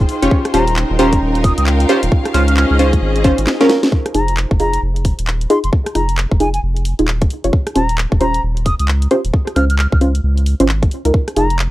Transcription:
Already playing: analog synth pad D#4 G#4 G5 C6, string section F4 C5
0.09 open hi-hat
0.22 sub bass F1, synth stab C#4 F4 G4 C#5, closed hi-hat
0.31 analog synth pad C#4 F4, string section D#4, kick
0.45 cross-stick, closed hi-hat
0.54 sub bass D#1, synth stab C#4 F4 G4 C5, flute A#5, open hi-hat
0.63 string section A#4
0.68 closed hi-hat
0.76 clap
0.90 sub bass D#1
0.99 synth stab C#4 F4 G4 C5, flute A#5, open hi-hat
1.09 string section F5, kick, closed hi-hat
1.15 string section G5
1.22 sub bass D#1
1.35 closed hi-hat
1.44 flute D#6, kick, open hi-hat
1.58 sub bass C#2, flute D#6, closed hi-hat
1.67 clap
1.80 closed hi-hat
1.89 synth stab C#4 F4 G4 C5, open hi-hat
2.03 sub bass D#1, closed hi-hat
2.12 string section C#4, analog synth pad D#4 G#4 C5, kick
2.25 cross-stick, closed hi-hat
2.34 sub bass C#2, synth stab C#4 F4 C5, flute F6, cross-stick, open hi-hat
2.42 string section D#5
2.48 string section G#4, flute F6, closed hi-hat
2.57 flute F6, clap
2.70 sub bass C#2, flute F6
2.79 synth stab C#4 F4 C5, open hi-hat
2.93 kick, closed hi-hat
3.02 sub bass G#1
3.16 closed hi-hat
3.24 synth stab C#4 F4 C5, kick, open hi-hat
3.38 sub bass G#1, closed hi-hat
3.47 snare, clap
3.61 synth stab C#4 F4 A#4, snare, closed hi-hat
3.69 snare, open hi-hat
3.83 snare, closed hi-hat
3.92 kick
4.06 cross-stick, closed hi-hat
4.14 sub bass F1, synth stab D#4 F4 G#4, flute A#5, open hi-hat
4.28 closed hi-hat
4.37 clap
4.51 sub bass F1, kick
4.60 synth stab D#4 F4 G#4, flute A#5, open hi-hat
4.73 closed hi-hat
4.82 sub bass F1
4.96 closed hi-hat
5.05 kick, open hi-hat
5.19 sub bass D#1, closed hi-hat
5.27 clap
5.41 closed hi-hat
5.50 synth stab D#4 F4 G#4, flute C6, open hi-hat
5.64 sub bass F1, flute C6, closed hi-hat
5.73 kick
5.86 cross-stick, closed hi-hat
5.95 sub bass F1, synth stab D#4 F4 G#4, flute A#5, cross-stick, open hi-hat
6.09 closed hi-hat
6.18 clap
6.32 sub bass F1, kick
6.40 synth stab D#4 F4 G#4, flute G#5, open hi-hat
6.54 flute G#5, closed hi-hat
6.63 sub bass F1
6.76 closed hi-hat
6.85 open hi-hat
6.99 sub bass D#1, synth stab D#4 F4 G#4, closed hi-hat
7.08 clap
7.22 kick, closed hi-hat
7.30 open hi-hat
7.44 sub bass F1, synth stab C#4 F4 G4 C#5, closed hi-hat
7.53 kick
7.67 cross-stick, closed hi-hat
7.75 sub bass D#1, synth stab C#4 F4 G4 C5, flute A#5, open hi-hat
7.89 closed hi-hat
7.98 clap
8.12 sub bass D#1, kick
8.21 synth stab C#4 F4 G4 C5, flute A#5, open hi-hat
8.34 closed hi-hat
8.43 sub bass D#1
8.57 closed hi-hat
8.66 flute D#6, kick, open hi-hat
8.79 sub bass C#2, flute D#6, closed hi-hat
8.88 clap
9.02 closed hi-hat
9.11 synth stab C#4 F4 G4 C5, open hi-hat
9.25 sub bass D#1, closed hi-hat
9.34 kick
9.47 cross-stick, closed hi-hat
9.56 sub bass C#2, synth stab C#4 F4 C5, flute F6, cross-stick, open hi-hat
9.70 flute F6, closed hi-hat
9.79 flute F6, clap
9.92 sub bass C#2, flute F6, kick
10.01 synth stab C#4 F4 C5, open hi-hat
10.15 closed hi-hat
10.24 sub bass C#2
10.37 closed hi-hat
10.46 open hi-hat
10.60 sub bass G#1, synth stab C#4 F4 C5, closed hi-hat
10.69 clap
10.83 kick, closed hi-hat
10.91 open hi-hat
11.05 sub bass C#2, synth stab D#4 F4 A#4, closed hi-hat
11.14 kick
11.28 cross-stick, closed hi-hat
11.36 sub bass F1, synth stab D#4 F4 G#4, flute A#5, open hi-hat
11.50 closed hi-hat
11.59 clap

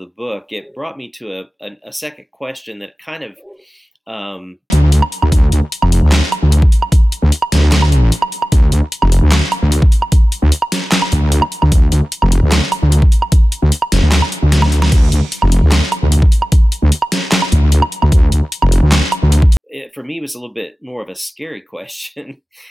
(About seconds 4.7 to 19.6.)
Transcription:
4.72 wobble bass D2, closed hi-hat
4.92 closed hi-hat
5.02 low woodblock
5.12 closed hi-hat
5.22 wobble bass D2, low woodblock
5.32 wobble bass D2, kick, closed hi-hat
5.52 wobble bass D2, closed hi-hat
5.72 closed hi-hat
5.82 wobble bass F1, low woodblock
5.92 open hi-hat
6.02 wobble bass D2
6.12 snare, clap, closed hi-hat
6.32 closed hi-hat, low woodblock
6.42 wobble bass D2
6.52 closed hi-hat
6.62 kick
6.72 closed hi-hat
6.82 low woodblock
6.92 kick, closed hi-hat
7.12 closed hi-hat
7.22 wobble bass D2
7.32 closed hi-hat
7.42 low woodblock
7.52 wobble bass D2, snare, open hi-hat
7.72 snare, clap, closed hi-hat
7.82 low woodblock
7.92 closed hi-hat
8.12 closed hi-hat
8.22 low woodblock
8.32 closed hi-hat
8.42 low woodblock
8.52 wobble bass D2, kick, closed hi-hat
8.72 wobble bass D2, closed hi-hat
8.92 closed hi-hat
9.02 wobble bass F1, low woodblock
9.12 open hi-hat
9.22 wobble bass D2
9.32 snare, clap, closed hi-hat
9.52 closed hi-hat, low woodblock
9.62 wobble bass D2
9.72 closed hi-hat
9.82 kick
9.92 closed hi-hat
10.02 low woodblock
10.12 kick, closed hi-hat
10.32 closed hi-hat
10.42 wobble bass D2
10.52 closed hi-hat
10.62 low woodblock
10.72 snare, open hi-hat
10.92 snare, clap, closed hi-hat
11.02 low woodblock
11.12 wobble bass D2, closed hi-hat
11.32 closed hi-hat
11.42 low woodblock
11.52 closed hi-hat
11.62 wobble bass D2, low woodblock
11.72 wobble bass D2, kick, closed hi-hat
11.92 wobble bass D2, closed hi-hat
12.12 closed hi-hat
12.22 wobble bass F1, low woodblock
12.32 open hi-hat
12.42 wobble bass D2
12.52 snare, clap, closed hi-hat
12.72 closed hi-hat, low woodblock
12.82 wobble bass D2
12.92 closed hi-hat
13.02 kick
13.12 closed hi-hat
13.22 low woodblock
13.32 kick, closed hi-hat
13.52 closed hi-hat
13.62 wobble bass D2
13.72 closed hi-hat
13.82 low woodblock
13.92 wobble bass F1, snare, open hi-hat
14.02 wobble bass D2
14.12 snare, clap, closed hi-hat
14.22 low woodblock
14.32 closed hi-hat
14.42 wobble bass D2
14.52 snare, closed hi-hat
14.62 snare, low woodblock
14.72 closed hi-hat
14.82 snare, low woodblock
14.92 wobble bass D2, kick, closed hi-hat, crash
15.12 wobble bass D2, closed hi-hat
15.32 closed hi-hat
15.42 wobble bass F1, low woodblock
15.52 open hi-hat
15.62 wobble bass D2
15.72 snare, clap, closed hi-hat
15.92 closed hi-hat, low woodblock
16.02 wobble bass D2
16.12 closed hi-hat
16.22 kick
16.32 closed hi-hat
16.42 low woodblock
16.52 kick, closed hi-hat
16.72 closed hi-hat
16.82 wobble bass D2
16.92 closed hi-hat
17.02 low woodblock
17.12 snare, open hi-hat
17.32 snare, clap, closed hi-hat
17.42 low woodblock
17.52 wobble bass D2, closed hi-hat
17.72 closed hi-hat
17.82 low woodblock
17.92 closed hi-hat
18.02 wobble bass D2, low woodblock
18.12 wobble bass D2, kick, closed hi-hat
18.32 wobble bass D2, closed hi-hat
18.52 closed hi-hat
18.62 wobble bass F1, low woodblock
18.72 open hi-hat
18.82 wobble bass D2
18.92 snare, clap, closed hi-hat
19.12 closed hi-hat, low woodblock
19.22 wobble bass D2
19.32 closed hi-hat
19.42 kick
19.52 closed hi-hat

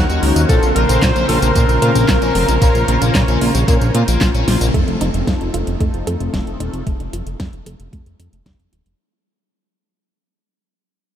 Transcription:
Already playing: analog synth pad D#3 A#3 C#4 F#4, analog polysynth C#4 D#4 F#4 A#4 C5, alto saxophone F#5, digital synth lead F#6
0.09 analog synth bass D#2, overdriven electric guitar F#4, closed hi-hat, tambourine
0.23 analog synth bass C#2, overdriven electric guitar A#4, open hi-hat
0.36 analog synth bass D#2, overdriven electric guitar D#4, closed hi-hat, tambourine
0.49 analog synth bass A#1, analog synth pad C#3 C5, overdriven electric guitar A#3, analog polysynth C4 C#4 F4 A#4 C5, alto saxophone A4, digital synth lead A5, kick, closed hi-hat, tambourine
0.63 analog synth bass A#1, closed hi-hat, tambourine
0.75 analog synth bass A#1, overdriven electric guitar F4, alto saxophone A#4, digital synth lead A#5, closed hi-hat
0.89 analog synth bass A#1, overdriven electric guitar A#3, closed hi-hat, tambourine
1.02 analog synth bass A#2, overdriven electric guitar F4, alto saxophone C5, digital synth lead C6, kick, snare, clap, closed hi-hat, tambourine
1.16 analog synth bass A#1, overdriven electric guitar C#4, closed hi-hat, tambourine
1.29 analog synth bass A#1, overdriven electric guitar F4, alto saxophone A#4, digital synth lead A#5, open hi-hat
1.42 analog synth bass A#1, overdriven electric guitar A#3, closed hi-hat, tambourine
1.55 analog synth bass A#2, overdriven electric guitar A#3, kick, closed hi-hat, tambourine
1.69 analog synth bass A#1, closed hi-hat, tambourine
1.82 analog synth bass A#2, overdriven electric guitar F4, closed hi-hat
1.95 analog synth bass A#1, overdriven electric guitar A#3, closed hi-hat, tambourine
2.09 analog synth bass A#1, overdriven electric guitar F4, kick, snare, clap, closed hi-hat, tambourine
2.22 analog synth bass A#1, overdriven electric guitar C#4, closed hi-hat, tambourine
2.35 analog synth bass F1, analog polysynth C4 C#4 F4 A#4 C5, overdriven electric guitar F4, open hi-hat
2.48 analog synth bass A#1, overdriven electric guitar A#3, closed hi-hat, tambourine
2.62 analog synth bass A#1, overdriven electric guitar A#3, analog polysynth C#4 F4 A#4 C5 C#5, kick, closed hi-hat, tambourine
2.75 analog synth bass A#1, closed hi-hat, tambourine
2.88 analog synth bass A#1, overdriven electric guitar F4, closed hi-hat
3.02 analog synth bass A#1, overdriven electric guitar A#3, closed hi-hat, tambourine
3.15 analog synth bass A#2, overdriven electric guitar F4, kick, snare, clap, closed hi-hat, tambourine
3.28 analog synth bass A#1, overdriven electric guitar C#4, closed hi-hat, tambourine
3.41 analog synth bass A#1, overdriven electric guitar F4, open hi-hat
3.55 analog synth bass A#1, overdriven electric guitar A#3, closed hi-hat, tambourine
3.68 analog synth bass A#2, overdriven electric guitar A#3, kick, closed hi-hat, tambourine
3.81 analog synth bass A#1, closed hi-hat, tambourine
3.95 analog synth bass A#2, analog polysynth C4 C#4 F4 A#4 C5, overdriven electric guitar F4, closed hi-hat
4.08 analog synth bass A#1, overdriven electric guitar A#3, closed hi-hat, tambourine
4.21 analog synth bass A#1, overdriven electric guitar F4, kick, snare, clap, closed hi-hat, tambourine
4.34 analog synth bass A#1, overdriven electric guitar C#4, closed hi-hat, tambourine
4.48 analog synth bass A#1, overdriven electric guitar F4, snare, open hi-hat
4.61 analog synth bass A#1, overdriven electric guitar A#3, closed hi-hat, tambourine
4.74 analog synth bass F1, synth arpeggio sound A3, analog polysynth A3 C4 D#4 F4 A4, kick, closed hi-hat
4.88 analog synth bass F1, closed hi-hat
5.01 analog synth bass F1, synth arpeggio sound D#4, closed hi-hat
5.14 analog synth bass F1, closed hi-hat
5.27 analog synth bass F2, synth arpeggio sound A3, kick, snare, closed hi-hat
5.41 analog synth bass F1, closed hi-hat
5.54 analog synth bass F1, synth arpeggio sound F4, closed hi-hat
5.67 analog synth bass F1, closed hi-hat
5.80 analog synth bass F2, synth arpeggio sound A3, kick, closed hi-hat
5.94 analog synth bass F1, closed hi-hat
6.07 analog synth bass F2, synth arpeggio sound A4, closed hi-hat
6.20 analog synth bass F1, closed hi-hat
6.34 analog synth bass F1, synth arpeggio sound A3, kick, snare, closed hi-hat
6.47 analog synth bass F1, closed hi-hat
6.60 analog synth bass D#1, analog polysynth A3 C4 D#4 F4 A4, synth arpeggio sound D#4, closed hi-hat
6.73 analog synth bass F1, closed hi-hat
6.87 analog synth bass F1, synth arpeggio sound A3, kick, closed hi-hat
7.00 analog synth bass F1, closed hi-hat
7.13 analog synth bass F1, synth arpeggio sound F4, closed hi-hat
7.26 analog synth bass F1, closed hi-hat
7.40 analog synth bass F2, synth arpeggio sound A3, kick, snare, closed hi-hat
7.53 analog synth bass F1, closed hi-hat
7.66 analog synth bass F1, synth arpeggio sound A4, closed hi-hat
7.80 analog synth bass F1, closed hi-hat
7.93 analog synth bass F2, synth arpeggio sound A3, kick, closed hi-hat
8.06 analog synth bass F1, closed hi-hat
8.19 analog synth bass F2, synth arpeggio sound D#4, closed hi-hat
8.33 analog synth bass F1, closed hi-hat
8.46 analog synth bass F1, synth arpeggio sound A3, kick, snare, closed hi-hat
8.59 analog synth bass F1, closed hi-hat
8.73 analog synth bass D#1, synth arpeggio sound F4, closed hi-hat
8.86 analog synth bass F1, closed hi-hat

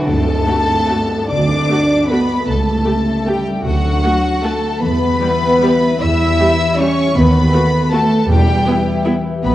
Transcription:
Already playing: harp D4 F#4 A4 D5
0.07 double bass section D2, harp D3, cello section A3, violin section A4 A5, tam-tam
0.17 harp F#3
0.27 harp D4
0.37 harp A4
0.46 viola section A3 F#4, harp F#4
0.58 harp D5
0.79 harp F#5
0.88 viola section A3 F#4
1.00 harp D5
1.11 harp F#4
1.21 harp A4
1.30 double bass section D2, harp D3, cello section D4, violin section D5 D6
1.41 harp F#3
1.50 harp D4
1.60 harp A4
1.69 viola section A3 F#4, harp F#4
1.91 harp A5
2.01 harp F#5
2.10 viola section A3 F#4, cello section B3, violin section B4 B5, harp A5
2.21 harp D5
2.31 harp F#4
2.39 harp A4
2.48 double bass section C#2, harp C#3, cello section A3, violin section A4 A5
2.58 harp C#4
2.67 harp G3
2.77 harp E4
2.85 viola section A3 G4, harp A4
2.97 harp G4
3.07 harp E5
3.17 harp A5
3.26 cello section G3, viola section A3 G4, violin section G4 G5, harp E5
3.37 harp G4
3.47 harp A4
3.57 harp E4
3.64 double bass section D2, harp D3, cello section F#3, violin section F#4 F#5
3.76 harp D4
3.85 harp F#3
3.94 harp F#4
4.03 viola section A3 F#4, harp A4
4.14 harp F#4
4.24 harp F#5
4.34 harp A5
4.42 viola section A3 F#4, cello section A3, violin section A4 A5, harp F#5
4.53 harp F#4
4.62 harp A4
4.72 harp F#4
4.81 double bass section E2, harp E3, cello section B3, violin section B4 B5
4.90 harp G3
5.01 harp E4
5.10 harp G4
5.20 viola section G3 G4, harp E4
5.30 harp E5
5.41 harp G5
5.50 harp E5
5.60 viola section G3 G4, harp G5
5.71 harp E5
5.81 harp G4
5.91 harp E4
6.01 double bass section E2, harp E3, cello section E4, violin section E5 E6
6.11 harp G3
6.20 harp E4
6.29 harp G4
6.39 viola section G3 G4
6.49 harp E5
6.59 harp G5
6.69 harp E5
6.79 viola section G3 G4, cello section C#4, violin section C#5 C#6, harp G5
6.88 harp E5
6.97 harp G4
7.07 harp E4
7.15 double bass section D#2, harp D#3, cello section B3, violin section B4 B5
7.25 harp A3
7.34 harp B3
7.43 harp F#4
7.53 viola section A3 F#4, harp A4
7.63 harp B4
7.72 harp F#5
7.82 harp A5
7.92 viola section A3 F#4, cello section A3, violin section A4 A5, harp F#5
8.02 harp B4
8.11 harp A4
8.21 harp F#4
8.29 double bass section E2, timpani E2, harp E3, cello section G3, violin section G4 G5
8.39 harp B3
8.47 harp E4
8.57 harp G4
8.66 viola section B3 E4, harp B4
8.77 harp E5
8.86 harp G5
8.97 harp B5
9.06 viola section B3 E4, harp G5
9.15 harp E5
9.25 harp B4
9.34 harp G4
9.43 double bass section B1, harp B2, cello section B3, violin section B4 B5

